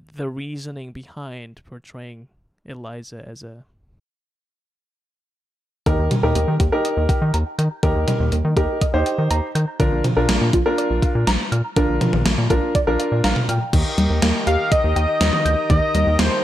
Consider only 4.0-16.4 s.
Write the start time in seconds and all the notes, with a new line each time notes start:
5.86 D#2 D#3 D#4 G4 A#4, kick, closed hi-hat
5.99 D#2
6.11 G3, closed hi-hat, mid tom
6.23 D#2 D#4 G4 A#4
6.35 D#2 A#3, closed hi-hat
6.48 D#3
6.60 D#2 G4, kick, closed hi-hat
6.72 D#4 G4 A#4
6.85 D#5, closed hi-hat
6.97 D#2
7.09 G5, kick, closed hi-hat
7.22 D#3
7.34 D#2 A#5, closed hi-hat
7.58 D#3 G6, closed hi-hat
7.83 D#2 D#3 D#4 G4 A#4, kick, closed hi-hat
7.95 D#2
8.08 G3, closed hi-hat, mid tom
8.20 D#2
8.32 D#2 A#3, closed hi-hat
8.45 D#3
8.57 D#2 D#4 G4 A#4, kick, closed hi-hat
8.81 D#5, kick, closed hi-hat
8.94 D#2 D#4 G4 C5
9.06 G5, closed hi-hat
9.18 D#3
9.31 D#2 A#5, closed hi-hat
9.55 D#3 G6, closed hi-hat
9.80 A#1 D3 D4 F4 A#4, kick, closed hi-hat
9.92 A#1
10.04 F3, closed hi-hat, mid tom
10.17 A#1 D4 F4 A#4
10.29 A#1 A#3, snare, closed hi-hat
10.41 A#2
10.53 A#1 F4, kick, closed hi-hat
10.66 D4 F4 A#4
10.78 D5, closed hi-hat
10.90 A#1
11.02 F5, kick, closed hi-hat
11.15 A#2
11.27 A#1 A#5, snare, closed hi-hat
11.52 A#2 F6, closed hi-hat
11.76 A#1 D3 D4 F4 A#4, kick, closed hi-hat
11.89 A#1
12.01 F3, closed hi-hat, mid tom
12.13 A#1, mid tom
12.26 A#1 A#3, snare, closed hi-hat
12.38 A#2
12.50 A#1 D4 F4 A#4, kick, closed hi-hat
12.75 D5, kick, closed hi-hat
12.87 A#1 D4 F4 A#4
12.99 D5 F5, closed hi-hat
13.12 A#2
13.24 A#1 F5 A#5, snare, closed hi-hat
13.36 mid tom
13.49 A#2 G5 F6, closed hi-hat
13.73 D#2 D#3 D#4 G4 A#4, kick, closed hi-hat, crash
13.98 D#2 G3, closed hi-hat
14.10 D#2
14.22 D#2 A#3, snare, closed hi-hat
14.47 D#2 G4 F5, closed hi-hat
14.72 D#5, kick, closed hi-hat
14.84 D#2
14.96 D#2 G5, closed hi-hat
15.21 D#2 A#5, snare, closed hi-hat
15.33 mid tom
15.45 D2 G6, closed hi-hat
15.70 D#2 D#3 D#5, kick, closed hi-hat
15.94 D#2 G3, closed hi-hat
16.07 D#2
16.19 D#2 A#3 C5, snare, closed hi-hat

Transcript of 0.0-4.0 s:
the reasoning behind portraying Eliza as a